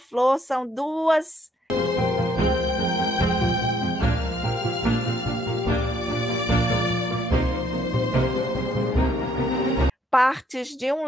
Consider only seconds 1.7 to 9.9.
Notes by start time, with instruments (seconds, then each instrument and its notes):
Already playing: ambient pad F3 G#3 F4 C5, french horn section G#4, violin section C5 C6
1.77 cello section F2, viola section G3 A#3, synth arpeggio sound C4
1.97 double bass section F1, cello section F2, viola section G#3 C4, synth arpeggio sound C4, grand piano G4 G5, french horn section A#4, taiko low-mid
2.17 cello section F2, viola section F3 G#3, synth arpeggio sound F4, taiko low-mid
2.38 double bass section F1, cello section F2, synth arpeggio sound F3, viola section G#3 C4, french horn section C5, violin section G5 G6, taiko
2.78 double bass section F1, cello section F2, viola section G#3 C4, synth arpeggio sound G#3, french horn section A#4
2.99 cello section F2, viola section F3 G#3, synth arpeggio sound C4
3.19 double bass section F1, cello section F2, synth arpeggio sound F3, viola section G#3 C4, french horn section C5, taiko
3.40 cello section F2, viola section G3 A#3, synth arpeggio sound F4, taiko low-mid
3.61 french horn section G#3, taiko low-mid
3.81 cello section F2, viola section F3 G#3, synth arpeggio sound C4
4.01 double bass section A#1, cello section A#2, ambient pad F3 A#3 F4 D5, viola section A#3 D4, synth arpeggio sound A#3, french horn section A#4, violin section F5 F6, taiko
4.43 double bass section A#1, cello section A#2, viola section A#3 D4, french horn section G4, synth arpeggio sound A#4, grand piano G5
4.64 cello section A#2, viola section F3 A#3, synth arpeggio sound F4, taiko low-mid
4.84 double bass section A#1, cello section A#2, viola section A#3 D4, synth arpeggio sound A#3
5.05 cello section A#2, viola section G#3 C4, synth arpeggio sound F4
5.26 double bass section A#1, cello section A#2, viola section A#3 D4, synth arpeggio sound F4, taiko low-mid
5.47 cello section A#2, viola section F3 A#3, synth arpeggio sound A#4, taiko low-mid
5.67 double bass section A#1, cello section A#2, synth arpeggio sound A#3, viola section A#3 D4, violin section D5 D6, taiko
6.07 double bass section A#1, cello section A#2, viola section A#3 D4, synth arpeggio sound D4
6.29 cello section A#2, viola section F3 A#3, synth arpeggio sound F4
6.49 double bass section A#1, cello section A#2, viola section A#3 D4, synth arpeggio sound A#3, french horn section F4, grand piano F5, taiko
6.70 cello section A#2, viola section G#3 C4, synth arpeggio sound A#4, taiko low-mid
6.90 taiko low-mid
7.10 cello section A#2, viola section F3 A#3, synth arpeggio sound F4
7.31 double bass section C2, synth arpeggio sound C3, cello section C3, ambient pad D#3 A#3 D#4 C5, viola section A#3 D#4, french horn section D#4, violin section C5 C6, taiko, riser
7.72 double bass section C2, cello section C3, viola section A#3 D#4, synth arpeggio sound A#3
7.93 cello section C3, viola section G3 C4, synth arpeggio sound G3, taiko low-mid
8.13 double bass section C2, cello section C3, synth arpeggio sound C3, viola section A#3 D#4, french horn section G4
8.35 cello section C3, synth arpeggio sound G3, viola section G#3 D4
8.54 double bass section C2, cello section C3, synth arpeggio sound G3, viola section A#3 D#4, french horn section G#4, taiko low-mid
8.75 cello section C3, viola section G3 C4, synth arpeggio sound A#3, taiko low-mid
8.95 double bass section C2, cello section C3, synth arpeggio sound C3, viola section A#3 D#4, french horn section G4, violin section A#4 A#5, taiko
9.36 double bass section C2, cello section C3, synth arpeggio sound D#3, viola section A#3 D#4
9.58 cello section C3, synth arpeggio sound G3, viola section G3 C4
9.77 double bass section C2, synth arpeggio sound C3, cello section C3, viola section A#3 D#4, french horn section F4, taiko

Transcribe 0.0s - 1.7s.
flor são duas